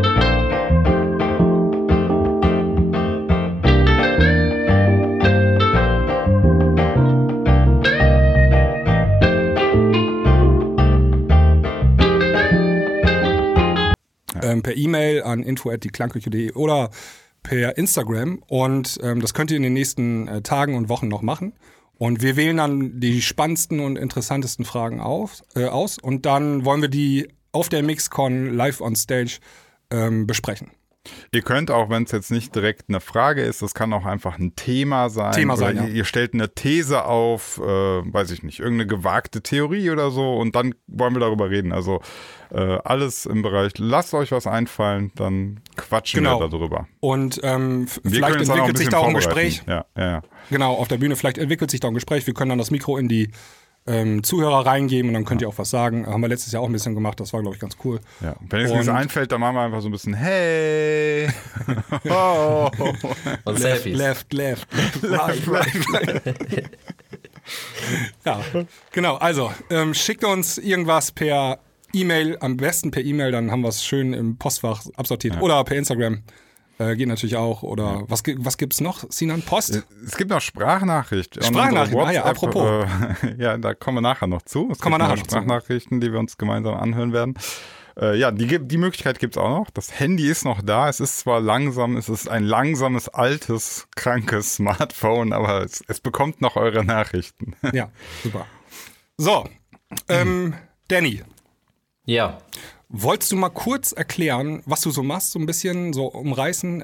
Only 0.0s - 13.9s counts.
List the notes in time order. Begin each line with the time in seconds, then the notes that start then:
Already playing: A#3 D4 E4 A4
0.01 A4, muted clean electric guitar stroke
0.16 A#1 E3 A#3 D4 G4
0.21 C5
0.50 E3 A#3 D4 G4, muted fingered electric bass stroke
0.68 E2, muted clean electric guitar stroke
0.85 F2 D#3 A3 C4 D#4 G4
1.03 muted clean electric guitar stroke
1.20 D#3 A3 C4 G4
1.38 F3 A3 C4 D#4 G4, muted clean electric guitar stroke
1.73 muted clean electric guitar stroke
1.89 F2 D#3 A3 C4 G4
2.08 A3 C4 D#4 G4, muted clean electric guitar stroke
2.25 muted clean electric guitar stroke, muted fingered electric bass stroke
2.43 F2 D#3 A3 C4 G4
2.60 muted clean electric guitar stroke
2.77 F2, muted clean electric guitar stroke
2.93 D#3 A3 C4 G4
3.29 F2 D#3 A3 C4 G4
3.47 muted clean electric guitar stroke
3.63 C2 E3 A#3 D4 E4 G4
3.68 G4
3.82 muted clean electric guitar stroke
3.87 A4
3.98 E3 A#3 D4 G4
4.03 C5
4.16 E2 A#3 D4 E4 A#4, muted clean electric guitar stroke
4.21 D5
4.51 muted clean electric guitar stroke
4.67 G2 E3 A#3 D4 G4
4.86 A#3 D4 E4 G4, muted clean electric guitar stroke
5.03 muted clean electric guitar stroke
5.20 G2 E3 A#3 D4 G4
5.25 C5
5.38 muted clean electric guitar stroke
5.56 A4, muted clean electric guitar stroke
5.73 A#1 E3 A#3 D4 G4 C5
6.07 E3 A#3 D4 G4, muted fingered electric bass stroke
6.26 G2, muted clean electric guitar stroke
6.43 E2 A#3 D4 E4 G4
6.61 muted clean electric guitar stroke
6.77 E3 A#3 D4 G4
6.96 C3 A#3 D4 E4 A#4, muted clean electric guitar stroke
7.29 muted clean electric guitar stroke
7.46 C2 E3 A#3 D4 G4
7.65 D3 A#3 E4 A#4, muted clean electric guitar stroke
7.82 D#5, muted clean electric guitar stroke
8.00 C2 E3 A#3 D4 G4
8.17 muted clean electric guitar stroke
8.35 C2, muted clean electric guitar stroke
8.51 E3 A#3 D4 G4
8.86 A1 E3 A#3 D4 G4
9.04 G1, muted clean electric guitar stroke
9.21 F2 D#3 A3 C4 D#4 G4 C5
9.39 muted clean electric guitar stroke
9.56 D#3 A3 C4 G4
9.73 A2 A3 C4 D#4 A4, muted clean electric guitar stroke
9.94 F4
10.08 muted clean electric guitar stroke
10.25 C2 D#3 A3 C4 G4
10.42 A3 C4 D#4 G4, muted clean electric guitar stroke
10.61 muted clean electric guitar stroke
10.78 C2 D#3 A3 C4 G4
10.95 muted clean electric guitar stroke
11.13 muted clean electric guitar stroke
11.29 D#2 D#3 A3 C4 G4
11.64 D#3 A3 C4 G4, muted fingered electric bass stroke
11.82 C2
11.98 F2 D#3 G#3 C4 D#4 G4 G#4
12.17 C5, muted clean electric guitar stroke
12.34 D#3 G#3 C4 G#4 D5
12.51 F3 G#3 C4 D#4 G4, muted clean electric guitar stroke
12.87 muted clean electric guitar stroke
13.03 F2 D#3 G#3 C4 G#4
13.07 C5
13.21 G#3 C4 D#4 G4 G5, muted clean electric guitar stroke
13.38 muted clean electric guitar stroke, muted fingered electric bass stroke
13.56 F2 D#3 G#3 C4 F4 G#4
13.73 G#4, muted clean electric guitar stroke
13.91 muted clean electric guitar stroke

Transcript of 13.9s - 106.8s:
ähm, per E-Mail an info@dieklangküche.de oder per Instagram und ähm, das könnt ihr in den nächsten äh, Tagen und Wochen noch machen. Und wir wählen dann die spannendsten und interessantesten Fragen auf, äh, aus und dann wollen wir die auf der Mixcon live on stage ähm, besprechen. Ihr könnt auch, wenn es jetzt nicht direkt eine Frage ist, das kann auch einfach ein Thema sein. Thema sein, ja. ihr, ihr, stellt eine These auf, äh, weiß ich nicht, irgendeine gewagte Theorie oder so und dann wollen wir darüber reden. Also äh, alles im Bereich, lasst euch was einfallen, dann quatschen genau. wir darüber. Und ähm, vielleicht entwickelt sich da auch ein Gespräch. Ja, ja, ja. Genau, auf der Bühne, vielleicht entwickelt sich da ein Gespräch. Wir können dann das Mikro in die ähm, Zuhörer reingeben und dann könnt ihr auch was sagen. Haben wir letztes Jahr auch ein bisschen gemacht, das war, glaube ich, ganz cool. Ja. Wenn es nichts einfällt, dann machen wir einfach so ein bisschen Hey! oh. Und left, left, left, left, right, right, right. ja, genau. Also, ähm, schickt uns irgendwas per E-Mail, am besten per E-Mail, dann haben wir es schön im Postfach absortiert. Ja. Oder per Instagram. Äh, geht natürlich auch. Oder ja. was, was gibt's noch? Sinan Post? Äh, es gibt noch Sprachnachricht. Sprachnachrichten, ah ja, apropos. Äh, ja, da kommen wir nachher noch zu. Es kommen wir nachher noch Sprachnachrichten, die wir uns gemeinsam anhören werden. Äh, ja, die, die Möglichkeit gibt's auch noch. Das Handy ist noch da. Es ist zwar langsam, es ist ein langsames, altes, krankes Smartphone, aber es, es bekommt noch eure Nachrichten. Ja, super. So, ähm, Danny. Ja. Wolltest du mal kurz erklären, was du so machst, so ein bisschen so umreißen?